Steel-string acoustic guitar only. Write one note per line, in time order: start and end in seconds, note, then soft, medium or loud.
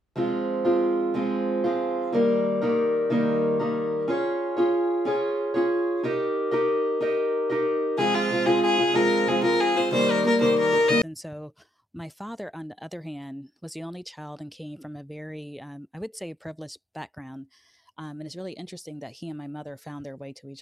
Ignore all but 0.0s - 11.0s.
0.16 0.65 F3 medium
0.16 0.64 G#3 medium
0.16 0.64 C4 medium
0.16 0.63 F4 medium
0.65 1.13 F3 soft
0.65 1.14 G#3 soft
0.65 1.14 C4 medium
0.65 1.14 F4 medium
1.14 1.63 F3 medium
1.14 1.64 G#3 medium
1.14 1.64 C4 medium
1.14 1.63 F4 medium
1.64 2.13 F3 soft
1.64 2.13 G#3 medium
1.64 2.13 C4 medium
1.64 2.13 F4 medium
2.12 2.61 D#3 medium
2.12 2.61 G3 medium
2.12 2.62 A#3 medium
2.12 2.61 D#4 medium
2.12 2.60 A#4 medium
2.62 3.09 D#3 medium
2.62 3.10 G3 medium
2.62 3.09 A#3 soft
2.62 3.10 D#4 medium
2.62 3.10 A#4 medium
3.10 3.59 D#3 medium
3.10 3.60 G3 medium
3.10 3.59 A#3 medium
3.10 3.59 D#4 medium
3.10 3.58 A#4 medium
3.59 4.09 D#3 soft
3.59 4.08 G3 soft
3.59 4.07 A#3 soft
3.59 4.08 D#4 medium
3.59 4.08 A#4 medium
4.08 4.57 C#4 medium
4.08 4.57 F4 medium
4.08 4.56 G#4 medium
4.08 4.55 C#5 medium
4.57 5.04 C#4 soft
4.57 5.05 F4 medium
4.57 5.06 G#4 medium
4.57 5.05 C#5 medium
5.05 5.54 C#4 medium
5.05 5.55 F4 medium
5.05 5.54 G#4 medium
5.05 5.53 C#5 medium
5.54 6.03 C#4 soft
5.54 6.04 F4 medium
5.54 6.03 G#4 medium
5.54 6.03 C#5 medium
6.03 6.52 D#4 medium
6.03 6.52 G4 medium
6.03 6.51 A#4 medium
6.03 6.50 D#5 medium
6.51 6.99 D#4 soft
6.51 7.00 G4 medium
6.51 7.01 A#4 medium
6.51 7.00 D#5 medium
7.01 7.49 D#4 medium
7.01 7.49 G4 medium
7.01 7.49 A#4 medium
7.01 7.48 D#5 medium
7.50 7.98 D#4 soft
7.50 7.98 G4 soft
7.50 7.98 A#4 medium
7.50 7.98 D#5 medium
7.98 8.29 F3 medium
7.98 8.30 G#3 medium
7.98 8.31 C4 medium
7.98 8.32 F4 medium
8.31 8.46 F3 soft
8.31 8.46 G#3 soft
8.31 8.46 C4 medium
8.31 8.45 F4 medium
8.46 8.80 F3 soft
8.46 8.80 G#3 medium
8.46 8.79 C4 medium
8.46 8.77 F4 medium
8.78 8.93 G#3 soft
8.78 8.94 C4 soft
8.78 8.94 F4 soft
8.93 9.26 F3 medium
8.93 9.27 G#3 medium
8.93 9.28 C4 medium
8.93 9.28 F4 medium
9.27 9.43 F3 medium
9.27 9.43 G#3 medium
9.27 9.42 C4 medium
9.27 9.41 F4 medium
9.43 9.77 F3 soft
9.43 9.77 G#3 medium
9.43 9.76 C4 medium
9.43 9.74 F4 medium
9.76 9.92 G#3 soft
9.76 9.92 C4 soft
9.76 9.92 F4 soft
9.91 10.25 D#3 medium
9.91 10.24 G3 medium
9.91 10.23 A#3 medium
9.91 10.26 D#4 medium
9.91 10.26 A#4 medium
10.25 10.40 G3 medium
10.25 10.40 A#3 medium
10.25 10.40 D#4 medium
10.25 10.39 A#4 medium
10.40 10.75 D#3 soft
10.40 10.74 G3 medium
10.40 10.74 A#3 medium
10.40 10.73 D#4 medium
10.40 10.72 A#4 medium
10.73 10.89 G3 soft
10.73 10.90 D#4 medium
10.73 10.89 A#4 medium
10.89 11.02 D#3 medium
10.89 11.02 G3 medium
10.89 11.02 A#3 medium
10.89 11.02 D#4 medium
10.89 11.02 A#4 medium